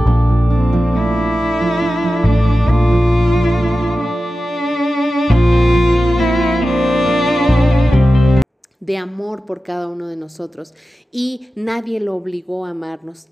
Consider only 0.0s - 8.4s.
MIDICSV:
0, 0, Header, 1, 6, 480
1, 0, Start_track
1, 0, Tempo, 873362
1, 31, Time_signature, 6, 3, 24, 8
1, 4628, End_track
2, 0, Start_track
2, 0, Title_t, "Glass harmonica"
2, 0, Program_c, 0, 92
2, 0, Note_on_c, 0, 69, 51
2, 0, Note_on_c, 0, 81, 43
2, 0, Note_on_c, 0, 86, 53
2, 32, Note_on_c, 0, 74, 48
2, 2172, Note_off_c, 0, 74, 0
2, 2175, Note_off_c, 0, 69, 0
2, 2175, Note_off_c, 0, 81, 0
2, 2175, Note_off_c, 0, 86, 0
2, 2913, Note_on_c, 0, 70, 58
2, 2913, Note_on_c, 0, 84, 69
2, 2916, Note_on_c, 0, 72, 55
2, 4338, Note_off_c, 0, 70, 0
2, 4338, Note_off_c, 0, 84, 0
2, 4353, Note_on_c, 0, 74, 57
2, 4354, Note_on_c, 0, 84, 69
2, 4355, Note_on_c, 0, 67, 64
2, 4628, Note_off_c, 0, 67, 0
2, 4628, Note_off_c, 0, 72, 0
2, 4628, Note_off_c, 0, 74, 0
2, 4628, Note_off_c, 0, 84, 0
2, 4628, End_track
3, 0, Start_track
3, 0, Title_t, "Cello"
3, 0, Program_c, 1, 42
3, 287, Note_on_c, 1, 60, 60
3, 528, Note_on_c, 1, 64, 75
3, 536, Note_off_c, 1, 60, 0
3, 1237, Note_on_c, 1, 62, 71
3, 1245, Note_off_c, 1, 64, 0
3, 1480, Note_on_c, 1, 65, 81
3, 1489, Note_off_c, 1, 62, 0
3, 2193, Note_off_c, 1, 65, 0
3, 2196, Note_on_c, 1, 62, 81
3, 2923, Note_on_c, 1, 65, 102
3, 2931, Note_off_c, 1, 62, 0
3, 3402, Note_on_c, 1, 64, 93
3, 3410, Note_off_c, 1, 65, 0
3, 3645, Note_on_c, 1, 62, 101
3, 3653, Note_off_c, 1, 64, 0
3, 4361, Note_on_c, 1, 60, 92
3, 4369, Note_off_c, 1, 62, 0
3, 4628, Note_off_c, 1, 60, 0
3, 4628, End_track
4, 0, Start_track
4, 0, Title_t, "Clean electric guitar"
4, 0, Program_c, 2, 27
4, 2914, Note_on_c, 2, 53, 75
4, 3035, Note_on_c, 2, 60, 54
4, 3153, Note_on_c, 2, 65, 68
4, 3266, Note_off_c, 2, 53, 0
4, 3273, Note_on_c, 2, 53, 62
4, 3393, Note_off_c, 2, 60, 0
4, 3395, Note_on_c, 2, 60, 55
4, 3511, Note_off_c, 2, 65, 0
4, 3517, Note_on_c, 2, 65, 59
4, 3630, Note_off_c, 2, 53, 0
4, 3636, Note_on_c, 2, 53, 78
4, 3756, Note_off_c, 2, 60, 0
4, 3758, Note_on_c, 2, 60, 54
4, 3870, Note_off_c, 2, 65, 0
4, 3876, Note_on_c, 2, 65, 56
4, 3991, Note_off_c, 2, 53, 0
4, 3998, Note_on_c, 2, 53, 60
4, 4115, Note_off_c, 2, 60, 0
4, 4117, Note_on_c, 2, 60, 55
4, 4230, Note_off_c, 2, 65, 0
4, 4237, Note_on_c, 2, 65, 64
4, 4355, Note_off_c, 2, 53, 0
4, 4357, Note_on_c, 2, 55, 75
4, 4403, Note_off_c, 2, 65, 0
4, 4476, Note_off_c, 2, 60, 0
4, 4478, Note_on_c, 2, 60, 55
4, 4600, Note_on_c, 2, 62, 62
4, 4628, Note_off_c, 2, 55, 0
4, 4628, Note_off_c, 2, 60, 0
4, 4628, Note_off_c, 2, 62, 0
4, 4628, End_track
5, 0, Start_track
5, 0, Title_t, "Steel-string acoustic guitar"
5, 0, Program_c, 3, 25
5, 0, Note_on_c, 3, 55, 49
5, 0, Note_on_c, 3, 58, 47
5, 0, Note_on_c, 3, 69, 59
5, 36, Note_on_c, 3, 46, 63
5, 39, Note_on_c, 3, 62, 53
5, 80, Note_off_c, 3, 55, 0
5, 159, Note_on_c, 3, 53, 42
5, 270, Note_off_c, 3, 62, 0
5, 276, Note_on_c, 3, 62, 50
5, 397, Note_off_c, 3, 53, 0
5, 399, Note_on_c, 3, 53, 57
5, 515, Note_off_c, 3, 58, 0
5, 518, Note_on_c, 3, 57, 45
5, 633, Note_off_c, 3, 62, 0
5, 639, Note_on_c, 3, 62, 51
5, 755, Note_off_c, 3, 46, 0
5, 756, Note_off_c, 3, 62, 0
5, 763, Note_on_c, 3, 62, 49
5, 879, Note_off_c, 3, 53, 0
5, 882, Note_on_c, 3, 53, 43
5, 991, Note_off_c, 3, 62, 0
5, 998, Note_on_c, 3, 62, 53
5, 1115, Note_off_c, 3, 53, 0
5, 1117, Note_on_c, 3, 53, 46
5, 1232, Note_off_c, 3, 57, 0
5, 1238, Note_on_c, 3, 57, 48
5, 1352, Note_off_c, 3, 62, 0
5, 1359, Note_on_c, 3, 62, 53
5, 1473, Note_off_c, 3, 62, 0
5, 1478, Note_on_c, 3, 46, 61
5, 1480, Note_on_c, 3, 62, 53
5, 1495, Note_off_c, 3, 69, 0
5, 1598, Note_off_c, 3, 53, 0
5, 1601, Note_on_c, 3, 53, 48
5, 1714, Note_off_c, 3, 62, 0
5, 1721, Note_on_c, 3, 62, 52
5, 1833, Note_off_c, 3, 53, 0
5, 1835, Note_on_c, 3, 53, 49
5, 1951, Note_off_c, 3, 57, 0
5, 1957, Note_on_c, 3, 57, 42
5, 2071, Note_off_c, 3, 62, 0
5, 2078, Note_on_c, 3, 62, 48
5, 2243, Note_off_c, 3, 57, 0
5, 2244, Note_off_c, 3, 46, 0
5, 2244, Note_off_c, 3, 62, 0
5, 2518, Note_off_c, 3, 53, 0
5, 2917, Note_on_c, 3, 46, 72
5, 3154, Note_on_c, 3, 53, 55
5, 3398, Note_on_c, 3, 58, 57
5, 3639, Note_on_c, 3, 60, 57
5, 3871, Note_off_c, 3, 58, 0
5, 3878, Note_on_c, 3, 58, 56
5, 4117, Note_off_c, 3, 60, 0
5, 4119, Note_on_c, 3, 60, 60
5, 4354, Note_off_c, 3, 46, 0
5, 4359, Note_on_c, 3, 48, 80
5, 4401, Note_off_c, 3, 53, 0
5, 4403, Note_off_c, 3, 58, 0
5, 4596, Note_on_c, 3, 55, 59
5, 4628, Note_off_c, 3, 48, 0
5, 4628, Note_off_c, 3, 55, 0
5, 4628, Note_off_c, 3, 60, 0
5, 4628, End_track
6, 0, Start_track
6, 0, Title_t, "Fingered electric bass"
6, 0, Program_c, 4, 33
6, 31, Note_on_c, 4, 34, 80
6, 1210, Note_off_c, 4, 34, 0
6, 1230, Note_on_c, 4, 33, 68
6, 1457, Note_off_c, 4, 33, 0
6, 1470, Note_on_c, 4, 34, 78
6, 2170, Note_off_c, 4, 34, 0
6, 2911, Note_on_c, 4, 34, 90
6, 4090, Note_off_c, 4, 34, 0
6, 4115, Note_on_c, 4, 34, 77
6, 4339, Note_off_c, 4, 34, 0
6, 4355, Note_on_c, 4, 36, 96
6, 4628, Note_off_c, 4, 36, 0
6, 4628, End_track
0, 0, End_of_file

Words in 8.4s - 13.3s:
de amor por cada uno de nosotros. Y nadie lo obligó a amarnos.